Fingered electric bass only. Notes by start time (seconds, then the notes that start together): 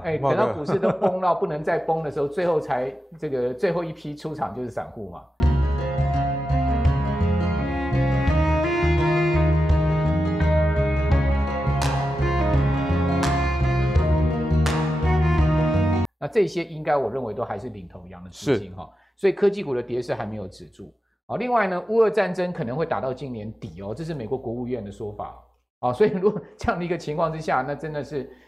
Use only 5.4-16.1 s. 5.43 C#2
5.98 C#2
6.14 C#3
6.50 C#2
6.85 C#3
7.20 F2
7.56 C#2
7.92 C2
8.27 D#2
8.82 D#2
8.98 D#3
9.34 D#2
9.69 D#3
10.05 F2
10.40 D#2
10.77 C#2
11.12 C#2
11.67 C#2
11.83 C#3
12.19 C#2
12.54 C#3
12.89 F2
13.25 C#2
13.61 C2
13.96 D#2
14.51 D#2
14.67 D#3
15.03 D#2
15.38 D#3
15.74 F#2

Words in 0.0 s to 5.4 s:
哎，等到股市都崩到不能再崩的时候，最后才这个最后一批出场就是散户嘛。